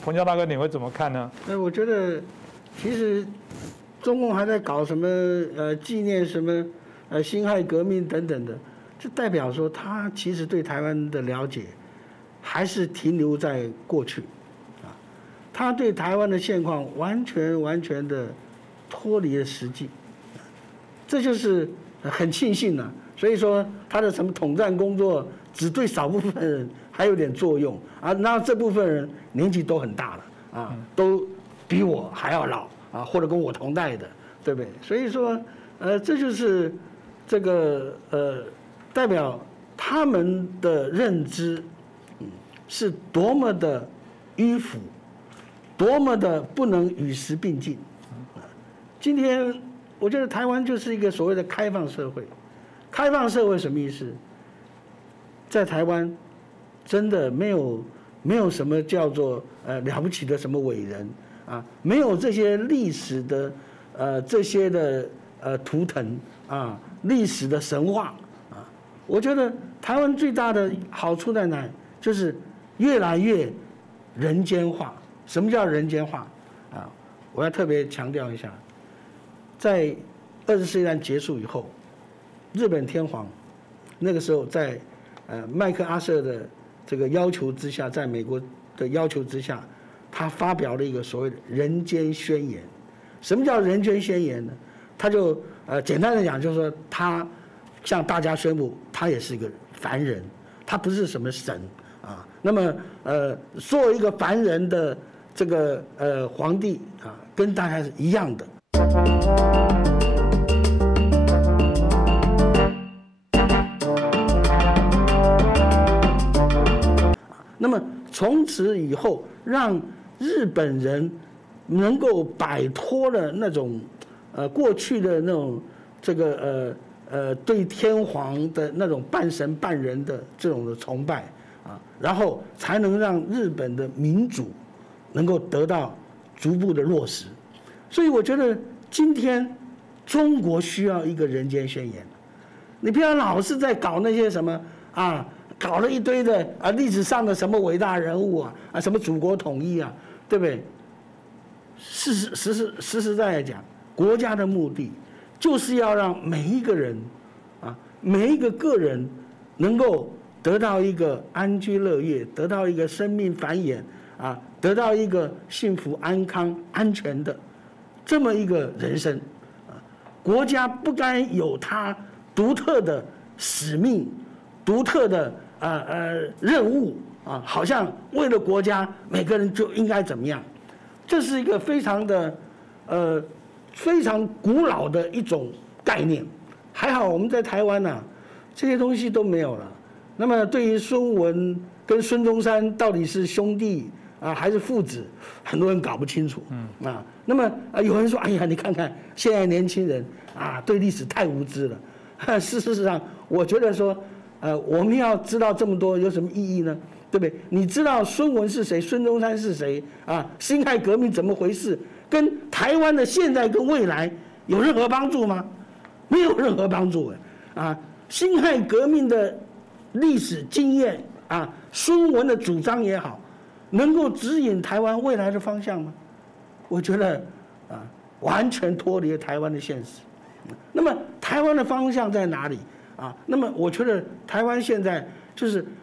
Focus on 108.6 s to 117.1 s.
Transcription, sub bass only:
108.74 109.18 D2 medium
109.21 109.66 A1 medium
109.69 110.43 G1 medium
110.48 110.78 D2 medium
110.80 110.95 C2 medium
110.96 111.70 D2 medium
111.75 112.19 A1 medium
112.22 112.52 G1 medium
112.54 112.66 G1 medium
113.33 113.45 G1 loud
113.49 113.61 G1 medium
114.28 114.73 A1 medium
114.76 115.49 G1 medium
115.55 115.85 D2 medium
115.87 116.02 A1 medium
116.02 116.76 G1 medium
116.82 117.14 D2 medium

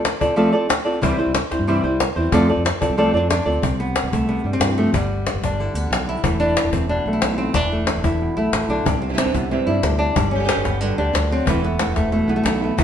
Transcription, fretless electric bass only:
1.02 1.21 C2 loud
1.26 1.39 C2 medium
1.59 1.78 G2 medium
1.83 2.08 C2 medium
2.16 2.29 E2 medium
2.32 2.51 F2 loud
2.56 2.69 F2 medium
2.90 3.08 C2 medium
3.14 3.39 F2 medium
3.46 3.59 D2 medium
3.62 3.94 C2 medium
4.03 4.10 C2 medium
4.12 4.37 C2 medium
4.44 4.57 G2 medium
4.60 4.85 G2 loud
4.93 5.24 G1 medium
5.34 5.40 G1 medium
5.42 5.67 G1 medium
5.74 5.87 D2 medium
5.91 6.16 B1 loud
6.23 6.55 E1 medium
6.65 6.71 E1 medium
6.72 6.98 E1 medium
7.06 7.18 B1 medium
7.22 7.47 B1 loud
7.56 7.86 E1 medium
7.95 8.02 E1 medium
8.03 8.28 E1 medium
8.37 8.49 B1 medium
8.53 8.68 A1 medium
8.69 8.84 B1 medium
8.85 9.17 C2 medium
9.26 9.33 C2 medium
9.34 9.59 C2 medium
9.67 9.80 G2 medium
9.83 10.08 D2 loud
10.16 10.47 G1 medium
10.57 10.63 G1 medium
10.66 10.91 G1 medium
10.98 11.11 D2 medium
11.14 11.39 D2 loud
11.46 11.77 E1 medium
11.87 11.94 E1 medium
11.96 12.21 E1 medium
12.28 12.41 B1 medium
12.45 12.70 B1 loud
12.77 12.84 E1 medium

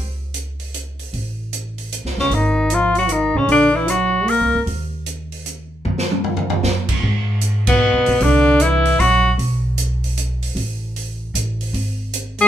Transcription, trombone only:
2.19 2.34 C#3 medium
2.32 2.72 D#3 medium
2.71 2.95 F3 medium
2.96 3.11 F#3 medium
3.10 3.37 D#3 medium
3.35 3.47 C#3 medium
3.48 3.75 D3 medium
3.73 3.88 E3 medium
3.87 4.27 F#3 medium
4.26 4.59 A#3 medium
7.67 8.23 B2 medium
8.22 8.64 D3 medium
8.62 9.03 E3 medium
9.01 9.32 F#3 medium
12.40 12.47 G#3 medium

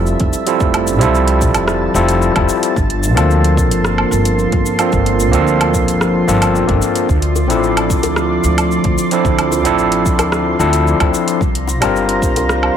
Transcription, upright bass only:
0.00 0.13 F1 medium
0.21 0.29 F1 medium
0.60 1.00 F1 medium
1.00 1.55 C2 medium
1.55 1.89 F1 loud
1.94 2.29 F1 loud
2.36 2.45 F1 medium
2.76 3.17 G1 loud
3.17 3.71 D2 medium
3.71 4.05 G1 loud
4.11 4.45 G1 loud
4.53 4.62 G1 medium
4.93 5.34 G1 medium
5.34 5.88 D2 medium
5.88 6.21 G1 medium
6.28 6.62 G1 loud
6.69 6.78 G1 loud
7.09 7.50 D2 loud
7.50 8.04 A1 loud
8.04 8.37 D2 loud
8.44 8.78 D2 loud
8.85 8.94 D2 medium
9.25 9.65 D2 medium
9.65 10.19 A1 medium
10.19 10.53 D2 loud
10.59 10.94 D2 loud
11.00 11.10 D2 medium
11.41 11.82 C2 medium
11.82 12.36 G1 medium
12.36 12.70 C2 loud

